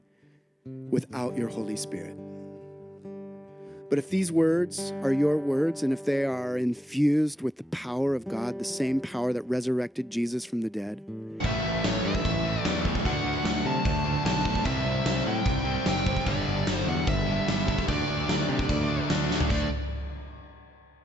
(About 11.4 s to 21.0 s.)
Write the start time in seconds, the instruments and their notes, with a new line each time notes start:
11.43 picked electric bass A1, overdriven electric guitar A2 E3 A3, lead electric guitar E5, kick, crash
11.65 picked electric bass A1
11.84 picked electric bass A1, lead electric guitar C#5, snare, crash
12.05 picked electric bass G2, lead electric guitar E5
12.15 kick
12.25 picked electric bass A1, kick, crash
12.44 overdriven electric guitar A2 E3 A3
12.61 picked electric bass E2, overdriven electric guitar A2, lead electric guitar D5, snare, crash
12.66 overdriven electric guitar E3 A3
12.84 overdriven electric guitar A2 E3 A3, kick
12.95 kick
13.04 picked electric bass D2, overdriven electric guitar D3 A3 D4, lead electric guitar F#5, kick, crash
13.25 picked electric bass D2
13.45 picked electric bass D2, snare, crash
13.65 picked electric bass C3, lead electric guitar A5
13.85 picked electric bass D2, kick, crash
14.04 overdriven electric guitar D3 A3 D4
14.23 picked electric bass B1, overdriven electric guitar D3 A3 D4, lead electric guitar A5, snare, crash
14.36 snare
14.45 overdriven electric guitar D3 A3 D4, kick
14.55 kick
14.63 picked electric bass C2, overdriven electric guitar C3 G3 C4, lead electric guitar E5, kick, crash
14.85 picked electric bass C2
15.06 picked electric bass C2, snare, crash
15.27 picked electric bass A2, lead electric guitar G5
15.45 picked electric bass C2, kick, crash
15.65 overdriven electric guitar C3 G3 C4
15.85 picked electric bass F#1, overdriven electric guitar C3 G3 C4, lead electric guitar G5, snare, crash
15.97 snare
16.06 overdriven electric guitar C3 G3 C4, kick
16.17 kick
16.25 picked electric bass G1, overdriven electric guitar G2 D3 G3, lead electric guitar D5, kick, crash
16.47 picked electric bass G1
16.67 picked electric bass G1, snare, crash
16.75 lead electric guitar C5
16.87 picked electric bass E2, lead electric guitar F#5
17.07 picked electric bass G1, lead electric guitar E5, kick, crash
17.26 overdriven electric guitar G2 D3 G3
17.47 picked electric bass G1, overdriven electric guitar G2 D3 G3, snare, crash
17.59 snare
17.67 overdriven electric guitar G2 D3 G3, kick
17.78 kick
17.87 picked electric bass D2, overdriven electric guitar D3 A3 D4, lead electric guitar D5, kick, crash
18.09 picked electric bass D2
18.29 picked electric bass D2, snare, crash
18.49 picked electric bass C3
18.59 kick
18.69 picked electric bass D2, kick, crash
18.88 overdriven electric guitar D3 A3 D4
19.08 picked electric bass D2, overdriven electric guitar D3 A3 D4, snare, crash
19.30 overdriven electric guitar D3 A3 D4, snare
19.40 floor tom
19.49 picked electric bass D2, overdriven electric guitar D3 A3 D4, lead electric guitar D5, kick, crash